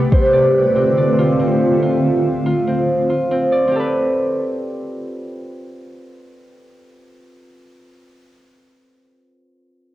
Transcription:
Already playing: C3 A3 B3 G4 B4
0.12 C5, kick
0.33 D3 A3 C4 F4 D5
0.76 C4
0.97 D5
1.19 F4
1.40 C4
1.82 F4
2.46 F4
2.67 C4
3.10 F4
3.31 C4
3.52 D5
3.68 C4
3.72 G4
3.76 A4 B4

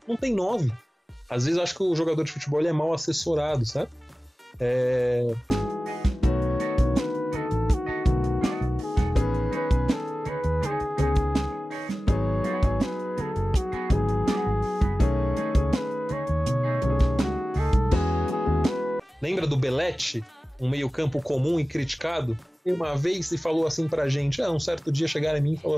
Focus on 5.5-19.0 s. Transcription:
Already playing: G#1 E3 G#3 D#4 E4 F#4 G#4
5.50 snare, closed hi-hat, high conga
5.68 muted clean electric guitar stroke, closed hi-hat
5.86 F#4 G#4 D#5, open hi-hat
6.04 muted clean electric guitar stroke, kick, snare, closed hi-hat, high conga
6.23 B1 D#3 A3 B3 F#4, kick, closed hi-hat, muted conga
6.27 C#5
6.42 closed hi-hat
6.59 F#4 A4 D#5, closed hi-hat, muted conga
6.78 B1 D3 A3 B3 F#4, kick, closed hi-hat
6.84 D#3
6.96 B4, muted clean electric guitar stroke, snare, closed hi-hat, high conga
7.15 closed hi-hat
7.32 F#4 A4 D#5, muted fingered electric bass stroke, closed hi-hat, low conga
7.51 A1, closed hi-hat
7.69 muted clean electric guitar stroke, kick, closed hi-hat, muted conga
7.74 F#4
7.86 F#4 A4 D#5, muted fingered electric bass stroke
8.05 B1 D#3 A3 B3 F#4, muted clean electric guitar stroke, kick, closed hi-hat, low conga
8.23 muted clean electric guitar stroke, closed hi-hat
8.41 F#4 A4 D#5, muted fingered electric bass stroke, snare, closed hi-hat, high conga
8.61 B1, closed hi-hat
8.79 muted clean electric guitar stroke, open hi-hat
8.83 G#4
8.97 E1 F#4 A4 F#5, kick, snare, closed hi-hat, high conga
9.15 A1 D#3 B3 C#4 G#4 B4, kick, closed hi-hat, muted conga
9.34 closed hi-hat
9.51 D#4 G#4 C#5, closed hi-hat, muted conga
9.56 B4
9.71 B1 D#3 B3 C#4 G#5, kick, closed hi-hat
9.88 muted clean electric guitar stroke, snare, closed hi-hat, high conga
9.92 A4
10.08 closed hi-hat
10.25 D#4 G#4 C#5, muted fingered electric bass stroke, closed hi-hat, low conga
10.29 B4
10.43 D#2, muted clean electric guitar stroke, closed hi-hat
10.61 D#4 G#4 C#5, closed hi-hat, muted conga, low conga
10.66 G#4
10.80 muted clean electric guitar stroke, muted fingered electric bass stroke, closed hi-hat
10.97 C#2 D#3 B3 C#4 D#4 G#4 C#5, closed hi-hat, low conga
11.02 G#4
11.15 kick, closed hi-hat
11.35 snare, closed hi-hat, high conga
11.53 muted clean electric guitar stroke
11.70 D#4 G#4 C#5, open hi-hat
11.89 muted clean electric guitar stroke, snare, closed hi-hat, high conga
12.07 G#1 F#3 B3 D#4 G#4, kick, closed hi-hat, muted conga
12.12 C#5
12.43 B3 F#4 G#4, closed hi-hat, muted conga
12.63 G#1 F#3 B3 D#4 G#5, kick, closed hi-hat
12.80 muted clean electric guitar stroke, snare, closed hi-hat, high conga
12.84 B4
13.00 closed hi-hat
13.17 B3 F#4 G#4, muted fingered electric bass stroke, closed hi-hat, low conga
13.21 A4
13.35 F#1, muted clean electric guitar stroke, closed hi-hat
13.53 F#4, muted clean electric guitar stroke, kick, closed hi-hat, muted conga
13.72 B3 F#4 G#4, muted fingered electric bass stroke, closed hi-hat
13.90 G#1 F#3 B3 D#4 G#4, muted clean electric guitar stroke, kick, closed hi-hat, low conga
14.08 muted clean electric guitar stroke, closed hi-hat
14.27 B3 F#4 G#4, snare, closed hi-hat, high conga
14.46 G#1
14.62 muted clean electric guitar stroke, open hi-hat
14.81 F#1 B3 F#4 B4, kick, closed hi-hat, high conga
14.99 B1 D#3 A3 C#4 G#4 C#5, kick, closed hi-hat, muted conga
15.36 A3 D#4 G#4, closed hi-hat, muted conga
15.54 C#2 D#3 A3 C#4 G#4, kick, closed hi-hat
15.72 B4, muted clean electric guitar stroke, snare, closed hi-hat, high conga
15.91 closed hi-hat
16.09 A3 D#4 G#4 C#5, muted fingered electric bass stroke, closed hi-hat, low conga
16.27 D#2, closed hi-hat
16.46 B2, muted clean electric guitar stroke, closed hi-hat, muted conga, low conga
16.63 A3 D#4 G#4
16.82 B1 D#3 A3 C#4 G4, muted clean electric guitar stroke, closed hi-hat, muted conga, low conga
16.90 G#4
16.99 muted clean electric guitar stroke, kick, snare, closed hi-hat
17.19 C#2 F#4, snare, closed hi-hat, high conga
17.36 muted clean electric guitar stroke
17.54 C#2 A3 D#4 G#4, open hi-hat
17.59 A4
17.73 B1, muted clean electric guitar stroke, kick, closed hi-hat, high conga
17.91 E2 E3 G#3 B3 C#4 F#4, kick, crash, muted conga
17.96 G#4
18.28 G#4, closed hi-hat, muted conga
18.46 D#2 E3 G#3 B3 C#4 F#4
18.64 B4, snare, closed hi-hat, high conga

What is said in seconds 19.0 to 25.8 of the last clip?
Lembra do Belete? Um meio-campo comum e criticado? Uma vez e falou assim pra gente: ah, um certo dia chegaram em mim